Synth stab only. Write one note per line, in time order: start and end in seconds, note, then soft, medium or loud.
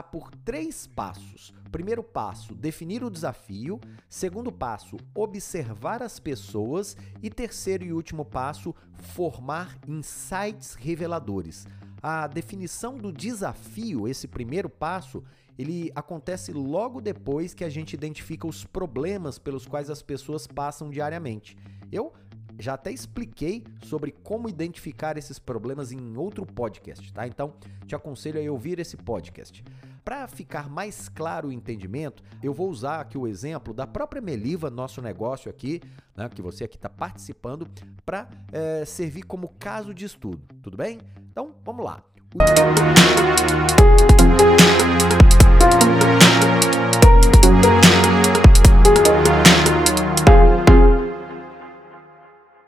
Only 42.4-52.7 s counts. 42.57 42.62 D#4 medium
42.57 42.62 A#4 medium
42.57 42.62 D#5 medium
44.19 44.24 F3 medium
44.19 44.24 C4 medium
44.19 44.24 F4 medium
45.81 45.86 A#3 medium
45.81 45.86 F4 medium
45.81 45.86 A#4 medium
47.43 47.48 F#3 medium
47.43 47.48 C#4 medium
47.43 47.48 F#4 medium
49.05 49.10 D#4 medium
49.05 49.10 A#4 medium
49.05 49.10 D#5 medium
50.27 50.39 F3 medium
50.27 50.39 C4 medium
50.27 50.39 F4 medium
50.67 50.83 F3 medium
50.67 50.83 C4 medium
50.67 50.83 F4 loud